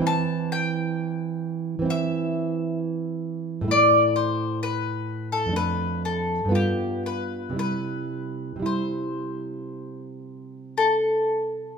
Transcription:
X:1
M:4/4
L:1/16
Q:1/4=62
K:C
V:1 name="Mandolin"
a2 g6 e4 z4 | d2 c2 B3 A B2 A2 G2 B2 | B4 c8 A4 |]
V:2 name="Nylon-string guitar"
[E,CE]8 [E,CE]8 | [A,,A,E]8 [F,,A,D]4 [G,,B,F]4 | [C,G,E]4 [C,G,E]12 |]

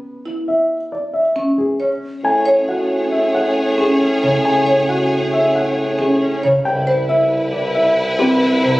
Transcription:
X:1
M:5/4
L:1/8
Q:1/4=136
K:Edor
V:1 name="Grand piano"
z2 e z d e z ^G z2 | [K:A] g z f z e f z G z2 | g z f z e f z G z2 | =g z e z d e z =G z2 |]
V:2 name="Violin section"
z8 z2 | [K:A] [Gc]8- [Gc]2- | [Gc]8- [Gc] z | [EB]8- [EB]2 |]
V:3 name="Marimba"
z E z4 C z c z | [K:A] z c F z4 C z c | z c F z4 C z c | z =c E z4 =C z c |]
V:4 name="Alto flute"
z8 z2 | [K:A] C C C C C C C C C C | C C C C C C C C C z | E E E E E E E E E E |]
V:5 name="Harp"
B,8 C2- | [K:A] C8 C C,- | C,8 C C, | z8 =C =C, |]
V:6 name="Bassoon" clef=bass
z8 z2 | [K:A] A,,8- A,,2- | A,,8- A,,2 | =C,,8- C,,2 |]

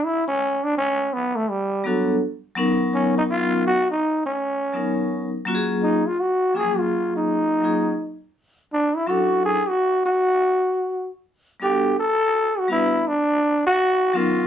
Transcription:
X:1
M:4/4
L:1/16
Q:"Swing 16ths" 1/4=83
K:Gb
V:1 name="Trombone"
_F D2 =D _D2 C =A, =G,2 _G,2 z4 | D E F2 G E2 D6 z3 | E F G2 A F2 E6 z3 | =D _F G2 A G2 G6 z3 |
=G2 =A3 ^F =E2 =D3 F3 ^E2 |]
V:2 name="Vibraphone"
z8 z2 [=G,C=D_G=A]2 z2 [_G,C_DEB]2- | [G,CDEB]4 z6 [G,CDEB]2 z2 [G,B,DFGA]2 | z4 [F,G,B,DFA]6 [G,B,DFA]2 z4 | z2 [G,D=D_F=A]2 z12 |
[=G,=B,=D^F=A]2 z4 [G,B,DF=B]2 z6 [^F,B,^C^D^A]2 |]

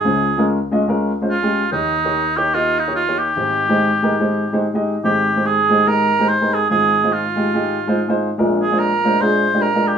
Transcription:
X:1
M:4/4
L:1/16
Q:"Swing" 1/4=144
K:Ab
V:1 name="Cor anglais"
A4 z8 F4 | E6 G2 F2 E2 F2 G2- | G12 z4 | G4 A4 B4 c2 A2 |
A4 F8- F2 z2 | z2 A2 B4 c4 B2 G2 |]
V:2 name="Upright piano"
[A,DFc]2 z [A,DFB]2 z [A,DFe] z [A,DFB]2 z [A,DFc] z [A,DFG]2 z | [B,EGd]2 z [B,EGd]2 z [B,EGd] z [B,EGe]2 z [B,EGd] z [B,EGd]2 z | [A,EGc]2 z [A,EGc]2 z [A,EGB] z [A,EGc]2 z [A,EGc] z [A,EGe]2 z | [A,EGc]2 z [A,EGc]2 z [A,EGc] z [A,EGe]2 z [A,EGc] z [A,EGB]2 z |
[A,EFc]2 z [A,EFc]2 z [A,EFG] z [A,EFG]2 z [A,EFc] z [A,EFc]2 z | [A,=DFB]2 z [A,DFc]2 z [A,DFc] z [A,DFA]2 z [A,DFG] z [A,DFB]2 z |]
V:3 name="Upright piano" clef=bass
[D,,D,]16 | [E,,E,]16 | [A,,,A,,]16 | [A,,,A,,]16 |
[A,,,A,,]16 | [B,,,B,,]16 |]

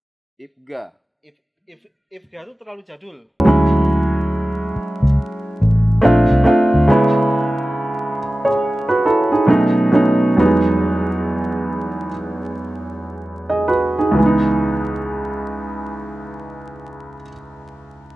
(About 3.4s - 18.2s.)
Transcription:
X:1
M:4/4
L:1/16
Q:"Swing 16ths" 1/4=67
K:C#m
V:1 name="Grand piano"
z16 | z6 z [Gc]2 [FB] [EA] [DG]2 z3 | z12 z [Gd] [FB] [DG]- | [DG] z12 z3 |]
V:2 name="Grand piano"
[F,G,CE]8 z4 [A,^B,=D^E]2 [A,B,DE]2 | [C,G,B,CE]8 z4 [B,,F,A,CD]2 [B,,F,A,CD]2 | [E,,F,=G,^G,B,D]8 z8 | [C,,E,G,B,D]16 |]
V:3 name="Fingered electric bass" clef=bass
=D,,6 z C,, z2 A,,,2 ^A,,, ^B,,, z D,, | z16 | z16 | z16 |]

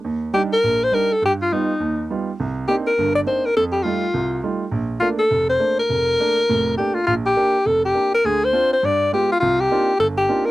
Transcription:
X:1
M:4/4
L:1/8
Q:"Swing" 1/4=205
K:Bb
V:1 name="Alto saxophone"
z2 G B2 c B A | G F ^D4 z2 | z2 G B2 d c B | A G F4 z2 |
z2 F A2 c2 B- | B6 G F | F G3 A G2 B | _A c2 c d2 G F |
F G3 A G2 B |]
V:2 name="Grand piano"
E,,2 [G,DE] z B,,,2 [G,DE] z | G,,2 [G,=B,^DF] z ^D,,2 [G,B,DF] z | C,,2 [B,CDE] z [G,,,G,,]2 [B,CDE] z | F,,2 [G,A,EF] z C,,2 [G,A,EF] z |
B,,,2 [A,B,D] z F,,,2 [A,B,D] z | F,,,2 [A,B,D] z [F,,,A,,]2 [A,B,D] z | B,,,2 [B,DG] z F,,,2 [B,DG] z | [D,,D,]2 [CDF] z G,,2 [_A,=B,FG] z |
C,,2 [B,CDEF] z G,,,2 [B,CDEF] z |]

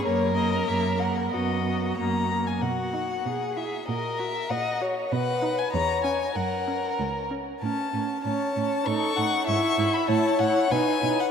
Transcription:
X:1
M:2/4
L:1/16
Q:1/4=96
K:F#mix
V:1 name="Violin"
c2 d2 e2 f2 | d4 a3 g | f6 e2 | d2 e2 f2 z2 |
f3 g a2 g2 | f4 z4 | [K:Alyd] a4 a4 | c'4 c'3 b |
a2 f2 g3 f |]
V:2 name="Violin"
A8 | F6 z2 | F4 G2 G2 | A4 d2 c2 |
B4 c4 | A6 z2 | [K:Alyd] z4 c4 | A2 f2 e4 |
c4 B4 |]
V:3 name="Viola"
A,2 A,2 A,2 A,2 | B,2 B,2 A,2 A,2 | z2 D2 z2 E2 | z2 F2 z2 F2 |
z2 D2 z2 C2 | z2 C2 z2 C2 | [K:Alyd] C2 C2 C2 C2 | D2 D2 E2 E2 |
E2 E2 D2 D2 |]
V:4 name="Cello" clef=bass
F,,4 F,,4 | F,,4 F,,4 | B,,4 B,,4 | A,,4 A,,4 |
B,,4 E,,4 | F,,4 C,,4 | [K:Alyd] A,,2 A,,2 A,,2 A,,2 | A,,2 A,,2 G,,2 G,,2 |
A,,2 A,,2 B,,2 B,,2 |]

